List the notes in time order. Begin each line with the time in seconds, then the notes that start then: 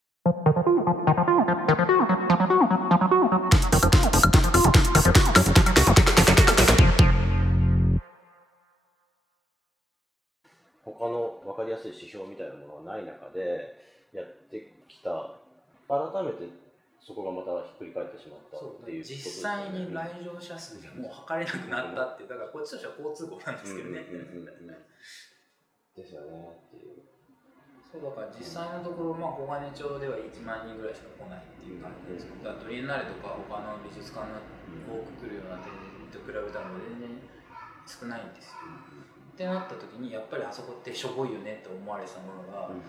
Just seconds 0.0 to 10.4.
0.26 F3
0.46 D#3
0.56 F3
0.66 F4
0.76 F3
0.87 F3
1.07 D#3
1.17 F3
1.28 F4
1.38 F3
1.48 F3
1.68 D#3
1.79 F3
1.89 F#4
1.99 F#3
2.09 F#3
2.30 F3
2.40 F#3
2.50 F#4
2.60 F#3
2.70 F#3
2.91 F3
3.01 F#3
3.11 F#4
3.21 F#3
3.32 F#3
3.52 F3, kick, snare, closed hi-hat
3.62 closed hi-hat
3.72 F1 D#3, open hi-hat
3.83 F1 F3, closed hi-hat, high woodblock
3.93 F4, kick, snare, closed hi-hat
4.03 F3, closed hi-hat
4.13 F1 F3, open hi-hat
4.23 F1, closed hi-hat, high woodblock
4.34 D#3, kick, snare, closed hi-hat
4.44 F3, closed hi-hat
4.54 F1 F4, open hi-hat, high woodblock
4.64 F1 F3, closed hi-hat
4.74 F3, kick, snare, closed hi-hat
4.85 closed hi-hat
4.95 F1 D#3, open hi-hat, high woodblock
5.05 F1 F3, closed hi-hat
5.15 F#4, kick, snare, closed hi-hat
5.25 F#3, closed hi-hat
5.36 F#2 F#3, snare, open hi-hat, high woodblock
5.46 F#1, closed hi-hat
5.56 F3, kick, snare, closed hi-hat
5.66 F#3, closed hi-hat, high woodblock
5.77 C#2 F#4, snare, open hi-hat
5.87 F#1 F#3, closed hi-hat
5.97 F#3, kick, snare, closed hi-hat
6.07 snare, closed hi-hat, high woodblock
6.17 F#1 F3, snare, open hi-hat
6.28 F#1 F#3, snare, closed hi-hat
6.38 F#4, kick, snare, closed hi-hat
6.48 F#3, snare, closed hi-hat, high woodblock
6.58 A#1 F#3, snare, open hi-hat
6.68 A#1, snare, closed hi-hat
6.79 F1 F3, kick
6.99 F1 F3, kick